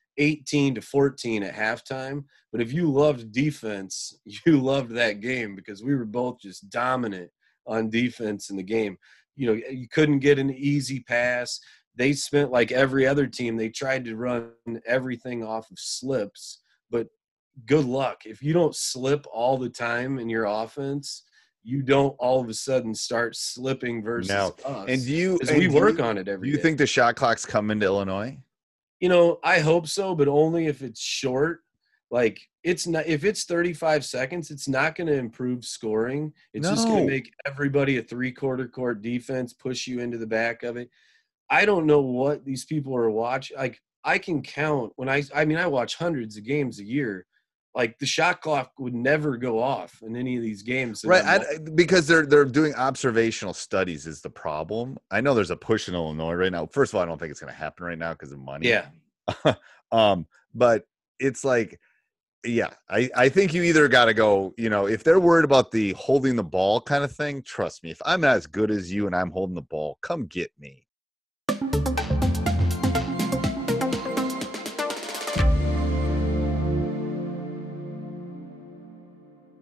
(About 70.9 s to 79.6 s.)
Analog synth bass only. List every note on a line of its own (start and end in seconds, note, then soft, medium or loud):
71.73 72.05 D2 loud
72.10 72.41 D2 medium
72.46 72.78 F2 medium
72.95 73.04 C2 medium
73.32 73.63 C2 medium
73.68 74.00 C2 loud
74.05 74.36 C2 medium
74.41 74.73 A#1 medium
74.90 75.00 F1 medium
75.27 75.36 A#1 loud
75.39 76.81 D2 loud